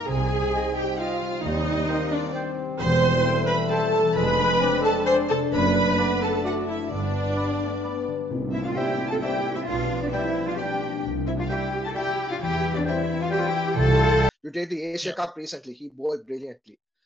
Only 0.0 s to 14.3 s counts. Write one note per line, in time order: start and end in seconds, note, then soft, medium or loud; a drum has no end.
0.00 1.21 G3 soft
0.00 0.30 D#4 medium
0.00 0.41 G4 soft
0.00 0.10 A#4 medium
0.00 0.63 D#5 medium
0.00 0.75 G5 medium
0.07 0.45 C2 medium
0.07 1.46 C3 medium
0.07 0.46 C3 medium
0.07 2.76 G3 medium
0.07 1.41 C4 medium
0.07 1.42 D#4 medium
0.07 0.74 G#4 medium
0.07 0.76 G#4 loud
0.07 0.75 G#5 medium
0.20 1.09 C4 soft
0.32 0.98 D#4 medium
0.42 1.65 G4 medium
0.53 0.86 C5 medium
0.53 0.70 D#5 medium
0.53 0.63 G5 medium
0.64 2.82 D#5 medium
0.76 0.98 G4 medium
0.76 0.86 G4 medium
0.76 0.98 G5 medium
0.76 1.99 G5 medium
0.76 0.99 G5 medium
0.87 1.77 C5 medium
0.98 2.82 D#4 medium
0.98 1.45 F4 medium
0.98 1.43 F4 medium
0.98 1.14 D#5 medium
0.98 1.43 F5 medium
0.98 1.08 G5 medium
1.10 1.32 C4 medium
1.22 4.18 G3 medium
1.33 1.54 C4 medium
1.43 1.82 D#2 medium
1.43 2.82 D#3 medium
1.43 1.88 G3 medium
1.43 4.13 C4 medium
1.43 2.12 D#4 loud
1.43 2.12 D#4 medium
1.43 2.12 D#5 medium
1.43 2.11 D#5 medium
1.55 2.44 C4 medium
1.78 2.21 C5 medium
1.88 2.35 A#3 medium
1.88 2.32 G4 medium
1.88 2.04 C5 medium
1.88 1.97 G5 medium
2.00 3.46 G5 medium
2.11 2.19 D4 medium
2.11 2.22 D4 medium
2.11 2.34 D5 medium
2.11 2.35 D5 medium
2.11 6.01 C6 medium
2.22 3.24 C5 medium
2.34 3.24 C4 medium
2.34 2.55 G4 medium
2.34 2.51 C5 medium
2.34 2.43 G5 medium
2.45 2.67 C4 medium
2.56 3.12 G4 medium
2.68 2.90 C4 medium
2.78 3.18 E1 medium
2.78 4.18 E2 medium
2.78 3.18 E2 medium
2.78 4.13 G3 medium
2.78 3.43 C5 loud
2.78 3.50 C5 loud
2.78 3.43 C6 loud
2.91 3.69 C4 medium
3.02 3.80 E3 medium
3.13 3.35 G4 medium
3.24 4.18 A3 loud
3.24 3.41 C5 medium
3.24 3.58 C5 medium
3.24 3.33 G5 medium
3.36 4.18 G4 medium
3.47 3.55 B4 loud
3.47 3.68 B4 loud
3.47 4.18 G5 medium
3.47 3.55 B5 medium
3.47 3.70 B5 loud
3.69 3.92 C4 medium
3.69 4.18 A4 loud
3.69 4.15 A4 loud
3.69 3.86 C5 medium
3.69 3.78 G5 medium
3.69 4.15 A5 medium
3.69 4.15 A5 loud
3.81 4.03 E3 medium
3.93 4.25 C4 medium
4.04 4.18 E3 medium
4.15 4.54 F1 medium
4.15 5.54 F2 medium
4.15 4.54 F2 medium
4.15 5.38 G#3 medium
4.15 4.61 G#3 medium
4.15 6.91 D4 medium
4.15 4.83 B4 loud
4.15 4.83 B5 loud
4.15 4.84 B5 loud
4.27 5.17 C4 medium
4.37 5.05 D4 medium
4.49 5.54 G#4 medium
4.60 5.24 C4 medium
4.60 4.78 D5 medium
4.60 4.68 G#5 medium
4.72 6.09 D5 medium
4.83 5.06 A4 loud
4.83 4.94 A4 loud
4.83 5.54 G#5 medium
4.83 5.06 A5 loud
4.83 4.92 A5 loud
4.95 5.97 C5 medium
5.06 5.74 D4 medium
5.06 5.17 C5 loud
5.06 5.14 C5 loud
5.06 5.22 D5 medium
5.06 5.14 G#5 medium
5.06 5.14 C6 loud
5.06 5.15 C6 loud
5.18 5.39 C4 medium
5.29 5.54 C3 medium
5.29 5.39 A4 medium
5.29 5.38 A4 loud
5.29 5.37 A5 loud
5.29 5.39 A5 medium
5.41 5.62 C4 medium
5.51 5.91 F#1 loud
5.51 6.92 F#2 medium
5.51 5.91 F#2 loud
5.51 6.89 A3 medium
5.51 5.96 D4 medium
5.51 6.22 B4 loud
5.51 6.20 B4 loud
5.51 6.20 B5 loud
5.63 6.55 C4 medium
5.75 6.43 D4 medium
5.87 6.93 A4 medium
5.98 6.46 B3 medium
5.98 6.14 D5 medium
5.98 6.06 A5 medium
6.10 7.48 D5 medium
6.21 6.44 A4 medium
6.21 6.44 A4 loud
6.21 6.93 A5 medium
6.21 6.45 A5 medium
6.21 6.30 A5 medium
6.33 6.93 C5 medium
6.44 6.91 A3 medium
6.44 7.12 D4 medium
6.44 6.55 F#4 medium
6.44 6.67 F#4 medium
6.44 6.60 D5 medium
6.44 6.53 F#5 medium
6.44 6.52 A5 medium
6.56 6.78 C4 soft
6.66 6.93 F#3 soft
6.66 6.90 E4 medium
6.66 6.76 E4 medium
6.66 6.91 E5 medium
6.79 6.93 C4 soft
6.91 7.30 G1 medium
6.91 7.30 G2 medium
6.91 8.32 G2 medium
6.91 8.05 B3 medium
6.91 7.34 B3 medium
6.91 8.05 D4 medium
6.91 7.33 D4 medium
6.91 8.05 D5 medium
7.02 7.93 B3 soft
7.14 7.82 D4 medium
7.26 9.20 G4 medium
7.36 7.60 G3 medium
7.36 7.71 B4 medium
7.36 7.52 D5 medium
7.36 7.45 B5 medium
7.49 8.32 D5 medium
7.61 7.72 A3 medium
7.61 11.51 G5 soft
7.72 8.32 B4 medium
7.84 8.07 B3 medium
7.84 8.32 D4 soft
7.84 8.00 D5 soft
7.84 7.93 B5 soft
7.95 8.18 B3 soft
8.07 8.32 D3 soft
8.07 8.19 D4 medium
8.19 8.32 B3 soft
8.30 8.69 C2 medium
8.30 9.69 C3 medium
8.30 tam-tam medium
8.53 9.69 C4 medium
8.53 8.58 C4 medium
8.53 8.64 E4 medium
8.53 8.64 E5 medium
8.53 8.58 E5 medium
8.64 8.69 D4 medium
8.64 8.77 F4 medium
8.64 8.69 F5 medium
8.64 8.77 F5 medium
8.74 10.11 G3 medium
8.74 8.92 G3 medium
8.74 9.09 E4 medium
8.74 9.11 G4 medium
8.74 8.85 C5 medium
8.74 8.94 C5 medium
8.74 8.93 E5 medium
8.74 8.85 E5 medium
8.74 9.09 G5 medium
8.74 9.12 G5 medium
8.78 8.94 G3 medium
8.78 8.95 E4 medium
8.99 9.43 E4 medium
9.08 9.22 F4 medium
9.08 9.13 A5 medium
9.08 9.20 A5 medium
9.12 9.17 A4 medium
9.21 9.38 G3 medium
9.21 9.40 G3 medium
9.21 9.55 E4 medium
9.21 9.40 E4 medium
9.21 10.57 G4 medium
9.21 9.56 G4 medium
9.21 9.31 C5 medium
9.21 9.40 C5 medium
9.21 9.37 E5 medium
9.21 9.31 E5 medium
9.21 9.55 G5 medium
9.44 9.69 E4 medium
9.55 9.67 C4 medium
9.55 9.68 E4 medium
9.55 9.60 E5 medium
9.55 9.69 E5 medium
9.67 10.05 B1 medium
9.67 11.06 B2 medium
9.67 10.01 D4 medium
9.67 10.01 F4 medium
9.67 10.02 F5 medium
9.67 10.01 F5 medium
9.89 11.06 F3 soft
10.01 10.13 B3 medium
10.01 10.07 D4 medium
10.01 10.08 D5 medium
10.01 10.14 D5 medium
10.12 11.25 G3 medium
10.12 10.30 G3 medium
10.12 10.47 C4 medium
10.12 10.30 D4 medium
10.12 10.47 E4 medium
10.12 10.21 D5 medium
10.12 10.30 D5 medium
10.12 10.47 E5 medium
10.12 10.48 E5 medium
10.12 10.21 G5 medium
10.12 10.29 G5 medium
10.36 10.80 D4 medium
10.47 10.52 D4 medium
10.47 10.59 F4 medium
10.47 10.58 F5 medium
10.47 10.54 F5 medium
10.57 10.76 G3 medium
10.57 11.04 D4 medium
10.57 10.75 D4 medium
10.57 11.04 G4 medium
10.57 10.65 D5 medium
10.57 10.73 D5 medium
10.57 10.66 G5 medium
10.57 11.04 G5 medium
10.57 10.76 G5 medium
10.57 11.05 G5 medium
10.81 11.06 D4 medium
11.04 11.42 C2 medium
11.04 12.43 C3 medium
11.26 12.63 G3 soft
11.26 11.31 C4 medium
11.26 11.32 E4 medium
11.26 11.31 E5 medium
11.26 11.38 E5 medium
11.38 11.43 D4 medium
11.38 11.44 F4 medium
11.38 11.44 F5 medium
11.38 11.51 F5 medium
11.48 11.66 G3 medium
11.48 12.86 C4 medium
11.48 11.67 E4 medium
11.48 11.84 E4 medium
11.48 11.84 G4 medium
11.48 11.58 E5 medium
11.48 11.67 E5 medium
11.48 11.64 G5 medium
11.48 11.84 G5 medium
11.48 11.57 G5 medium
11.48 11.84 G5 medium
11.72 12.18 E4 medium
11.84 11.89 F4 medium
11.84 11.97 A4 medium
11.84 11.89 A5 medium
11.84 11.90 A5 medium
11.94 12.10 G3 medium
11.94 12.12 G3 medium
11.94 12.29 E4 medium
11.94 12.11 E4 medium
11.94 13.31 G4 medium
11.94 12.30 G4 medium
11.94 12.03 E5 medium
11.94 12.13 E5 medium
11.94 12.29 G5 medium
11.94 12.11 G5 medium
11.94 12.03 G5 medium
11.94 12.29 G5 medium
12.19 13.08 E4 medium
12.30 12.41 D4 medium
12.30 12.35 F4 medium
12.30 12.41 F5 medium
12.30 12.36 F5 medium
12.41 12.79 E2 medium
12.41 13.79 E3 medium
12.41 12.75 E4 loud
12.41 12.75 G4 loud
12.41 12.74 G5 medium
12.41 12.76 G5 medium
12.64 13.99 G3 medium
12.74 12.86 B3 medium
12.74 12.87 D4 medium
12.74 12.79 D5 medium
12.74 12.86 D5 medium
12.85 13.01 G3 medium
12.85 13.04 G3 medium
12.85 13.21 C4 medium
12.85 14.21 C4 medium
12.85 13.04 C4 medium
12.85 13.21 E4 medium
12.85 12.95 C5 medium
12.85 13.04 C5 medium
12.85 13.20 E5 medium
12.85 13.23 E5 medium
12.85 13.01 G5 medium
12.85 12.95 G5 medium
13.09 13.53 E4 medium
13.20 13.24 D4 medium
13.20 13.33 F4 medium
13.20 13.31 F5 medium
13.20 13.32 F5 medium
13.30 13.46 G3 medium
13.30 13.47 G3 medium
13.30 13.47 C4 medium
13.30 13.76 E4 loud
13.30 13.39 G4 loud
13.30 14.29 G4 medium
13.30 13.48 C5 medium
13.30 13.41 C5 medium
13.30 13.47 G5 medium
13.30 13.76 G5 medium
13.30 13.77 G5 medium
13.30 13.41 G5 medium
13.38 13.45 F4 medium
13.46 13.77 G4 loud
13.76 14.15 C2 loud
13.76 14.29 C3 medium
13.76 14.29 G3 medium
13.76 14.29 E4 medium
13.76 14.29 F4 loud
13.76 14.29 A4 loud
13.76 14.29 E5 medium
13.76 14.29 G5 medium
13.76 14.29 A5 loud
14.00 14.29 G3 medium
14.22 14.29 C4 medium
14.22 14.29 E5 medium
14.22 14.29 G5 medium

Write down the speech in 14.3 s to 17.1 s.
You take the Asia yeah. Cup recently. He bowled brilliantly.